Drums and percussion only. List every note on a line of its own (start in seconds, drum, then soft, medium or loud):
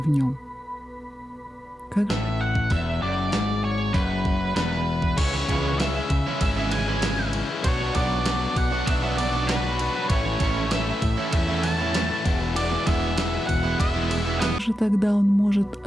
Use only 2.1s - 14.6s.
2.10 snare loud
2.55 kick medium
2.70 kick medium
2.70 open hi-hat soft
3.32 snare loud
3.32 open hi-hat soft
3.94 kick loud
3.94 open hi-hat medium
4.25 kick medium
4.56 snare loud
4.56 open hi-hat medium
4.73 snare soft
5.02 kick medium
5.18 kick loud
5.18 crash loud
5.18 ride medium
5.49 kick medium
5.49 ride medium
5.80 snare loud
5.80 ride medium
6.10 kick medium
6.10 ride medium
6.41 kick loud
6.41 ride medium
6.71 ride medium
7.02 snare loud
7.02 ride medium
7.33 ride medium
7.64 kick loud
7.64 ride medium
7.95 kick medium
7.95 ride medium
8.26 snare loud
8.26 ride loud
8.56 kick medium
8.56 ride medium
8.87 kick loud
8.87 ride loud
9.18 ride medium
9.49 snare loud
9.49 ride medium
9.79 ride medium
10.10 kick loud
10.10 ride medium
10.40 kick medium
10.40 ride medium
10.71 snare loud
10.71 ride medium
11.02 kick medium
11.02 ride medium
11.33 kick loud
11.33 ride medium
11.63 ride medium
11.94 snare loud
11.94 ride medium
12.26 kick loud
12.26 ride medium
12.56 ride medium
12.87 kick medium
12.87 ride medium
13.18 snare loud
13.18 ride medium
13.49 kick medium
13.49 ride medium
13.80 kick loud
13.80 ride medium
14.11 ride medium
14.42 snare loud
14.42 ride medium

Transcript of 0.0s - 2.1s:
в нем. Как